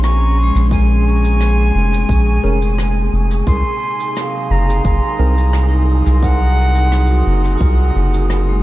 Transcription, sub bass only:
0.00 0.51 A#1 medium
0.55 1.72 A#1 loud
1.75 2.05 F1 loud
2.09 2.40 A#1 medium
2.44 3.09 F1 medium
3.13 3.43 F1 medium
3.47 3.63 C2 loud
4.50 4.81 F#1 loud
4.85 5.01 F#1 medium
5.19 6.03 C2 medium
6.06 7.23 C2 loud
7.26 7.57 F#1 loud
7.60 7.91 C2 medium
7.96 8.61 F#1 medium

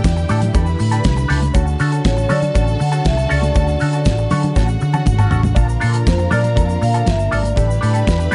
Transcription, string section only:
0.00 7.53 D3 medium
0.00 1.53 E3 medium
0.00 1.53 G3 medium
0.00 1.53 E4 medium
1.55 5.53 C#3 medium
1.55 5.53 F#3 medium
1.55 5.53 F#4 medium
5.57 7.55 F3 medium
5.57 7.55 A#3 medium
5.57 7.55 F4 medium
7.57 8.35 D3 medium
7.57 8.35 G3 medium
7.57 8.35 E4 medium
7.57 8.35 G4 medium

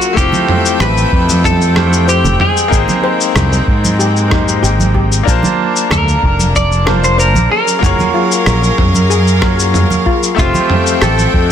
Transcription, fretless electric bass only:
0.17 0.29 F1 loud
0.80 1.04 A1 medium
1.12 2.26 F2 medium
2.24 2.36 F1 medium
2.72 2.84 G#1 loud
3.36 3.60 C2 medium
3.67 4.63 G#2 medium
4.63 5.21 G#1 medium
5.27 5.39 A#1 loud
5.91 6.15 D2 medium
6.23 7.35 F1 medium
7.35 7.47 A#1 medium
7.83 7.95 F#1 loud
8.47 8.70 A#1 medium
8.78 9.84 F#2 medium
10.38 10.50 F1 loud
11.02 11.26 A1 medium
11.34 11.52 F2 medium

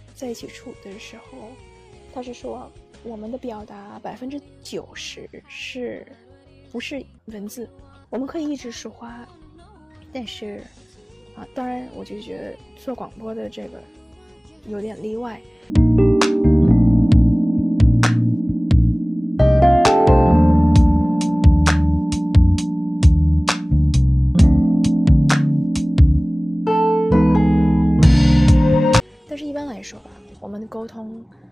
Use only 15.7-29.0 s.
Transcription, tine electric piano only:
15.70 16.62 G3 medium
15.76 15.98 A#3 medium
15.76 15.97 D#4 medium
15.98 16.42 D4 medium
15.98 16.42 G4 medium
16.44 16.88 A#3 medium
16.44 16.87 D#4 medium
16.62 20.24 F3 medium
16.62 19.35 A3 medium
16.68 19.36 C4 medium
16.68 19.37 D4 medium
19.40 19.61 D#5 medium
19.62 19.84 C4 medium
19.62 19.84 F4 medium
19.62 19.83 F5 medium
19.85 20.07 D4 medium
19.85 20.07 G4 medium
19.85 20.06 G5 medium
20.08 20.51 A3 medium
20.08 20.34 D4 medium
20.08 20.72 A5 medium
20.26 23.88 F3 medium
20.26 23.89 G3 medium
20.32 23.91 A#3 medium
20.32 23.92 D4 medium
24.35 27.06 F3 medium
24.35 27.07 A3 medium
24.41 27.09 C4 medium
24.41 27.10 D4 medium
27.10 28.02 C#2 medium
27.10 28.03 E3 medium
27.10 28.03 G#3 medium
27.10 28.04 B3 medium
27.15 28.04 D#4 medium
27.99 29.00 D#3 medium
27.99 29.00 G3 medium
28.05 29.00 A#3 medium
28.05 28.12 C#4 medium
28.14 29.00 D4 medium

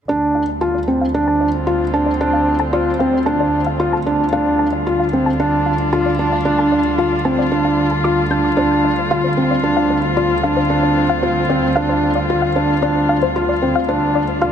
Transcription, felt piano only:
0.09 0.42 D4 medium
0.61 0.78 F4 medium
0.88 1.04 C4 medium
1.14 1.48 D4 medium
1.67 1.84 F4 medium
1.94 2.10 D4 medium
2.21 2.54 D4 medium
2.73 2.90 F4 medium
3.00 3.17 C4 medium
3.26 3.60 D4 medium
3.80 3.96 F4 medium
4.07 4.23 D4 medium
4.33 4.66 D4 medium
4.87 5.03 F4 medium
5.13 5.30 C4 medium
5.40 5.73 D4 medium
5.93 6.09 F4 medium
6.19 6.36 D4 medium
6.45 6.79 D4 medium
6.98 7.15 F4 medium
7.25 7.42 C4 medium
7.52 7.85 D4 medium
8.04 8.21 F4 medium
8.30 8.47 D4 medium
8.57 8.90 D4 medium
9.11 9.28 F4 medium
9.37 9.54 C4 medium
9.63 9.97 D4 medium
10.17 10.34 F4 medium
10.44 10.60 D4 medium
10.70 11.03 D4 medium
11.23 11.40 F4 medium
11.50 11.67 C4 medium
11.76 12.10 D4 medium
12.30 12.46 F4 medium
12.56 12.73 D4 medium
12.82 13.16 D4 medium
13.36 13.53 F4 medium
13.62 13.79 C4 medium
13.89 14.22 D4 medium
14.41 14.51 F4 medium

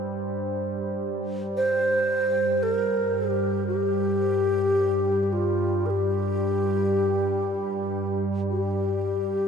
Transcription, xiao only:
1.57 2.64 C5 medium
2.63 3.30 A#4 medium
3.29 3.67 G4 medium
3.67 5.23 G4 medium
5.23 5.34 G4 soft
5.33 5.88 F4 medium
5.86 5.91 A#4 medium
5.90 8.23 G4 medium
8.50 9.47 G4 medium

